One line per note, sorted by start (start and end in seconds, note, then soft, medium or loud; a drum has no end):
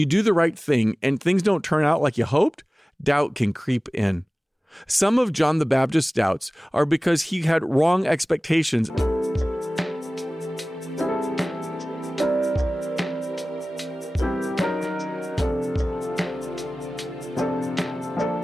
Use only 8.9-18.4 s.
8.95 14.54 E3 medium
8.95 9.99 G3 medium
8.95 9.99 C4 medium
8.95 14.54 C4 medium
8.95 10.00 E4 medium
8.95 14.54 G4 medium
8.95 12.14 A4 medium
8.95 kick loud
8.95 closed hi-hat medium
8.99 10.01 A4 medium
8.99 9.35 A4 medium
8.99 shaker medium
9.23 shaker soft
9.35 kick medium
9.35 shaker soft
9.41 10.95 C5 medium
9.62 shaker soft
9.77 finger snap medium
9.77 snare loud
9.77 closed hi-hat medium
9.77 shaker medium
10.02 shaker soft
10.18 closed hi-hat soft
10.18 shaker soft
10.41 shaker soft
10.58 closed hi-hat medium
10.58 shaker medium
10.82 shaker medium
10.98 11.73 G3 medium
10.98 11.74 C4 medium
10.98 11.75 E4 medium
10.98 12.15 E5 medium
10.98 shaker soft
10.98 shaker medium
11.02 11.08 G#4 medium
11.09 11.79 A4 medium
11.22 shaker soft
11.38 finger snap medium
11.38 snare loud
11.38 closed hi-hat medium
11.38 shaker medium
11.63 shaker soft
11.80 shaker soft
12.03 shaker soft
12.18 13.20 G3 medium
12.18 13.21 C4 medium
12.18 13.22 E4 medium
12.18 15.35 A#4 loud
12.18 12.55 D5 loud
12.18 closed hi-hat medium
12.18 shaker medium
12.22 13.22 A#4 medium
12.43 shaker medium
12.56 13.75 C5 medium
12.56 kick medium
12.56 shaker soft
12.82 shaker medium
12.97 finger snap medium
12.97 snare loud
12.97 closed hi-hat medium
12.97 shaker medium
13.22 shaker soft
13.38 closed hi-hat soft
13.38 shaker soft
13.38 shaker medium
13.61 shaker soft
13.78 closed hi-hat medium
13.78 shaker medium
14.02 shaker medium
14.15 14.58 G3 medium
14.15 kick medium
14.15 shaker soft
14.20 14.59 C4 medium
14.20 14.60 E4 medium
14.20 14.60 G4 medium
14.20 14.41 A#4 medium
14.42 shaker medium
14.58 15.37 D#3 medium
14.58 15.26 F#3 medium
14.58 15.37 C#4 medium
14.58 15.26 C#4 medium
14.58 15.37 F#4 medium
14.58 finger snap medium
14.58 snare loud
14.58 closed hi-hat medium
14.58 shaker medium
14.62 15.27 D#4 medium
14.62 15.28 A#4 loud
14.82 snare soft
14.82 shaker soft
15.00 shaker soft
15.23 shaker soft
15.37 18.15 C2 medium
15.37 16.40 C3 medium
15.37 18.15 D3 medium
15.37 16.41 F3 medium
15.37 18.15 C4 medium
15.37 16.41 C4 medium
15.37 16.42 D4 medium
15.37 18.15 F4 medium
15.37 18.44 A4 medium
15.37 15.75 A4 medium
15.37 kick loud
15.37 closed hi-hat medium
15.37 shaker medium
15.42 16.42 A4 medium
15.62 shaker soft
15.76 kick medium
15.76 shaker soft
15.80 17.35 C5 medium
16.02 shaker soft
16.17 finger snap medium
16.17 snare loud
16.17 closed hi-hat medium
16.17 shaker medium
16.42 shaker soft
16.58 closed hi-hat soft
16.58 shaker medium
16.81 shaker soft
16.98 closed hi-hat medium
16.98 shaker medium
17.22 shaker medium
17.36 18.12 C3 medium
17.36 18.13 F3 medium
17.36 18.13 C4 medium
17.36 18.14 D4 medium
17.36 18.44 F5 medium
17.36 shaker soft
17.41 18.15 A4 medium
17.62 shaker medium
17.77 finger snap medium
17.77 snare loud
17.77 closed hi-hat medium
17.77 shaker medium
18.02 shaker soft
18.17 18.44 D3 medium
18.17 18.44 F3 medium
18.17 18.44 A#3 medium
18.17 18.44 D4 medium
18.17 18.44 F4 medium
18.17 shaker soft
18.21 18.44 A4 loud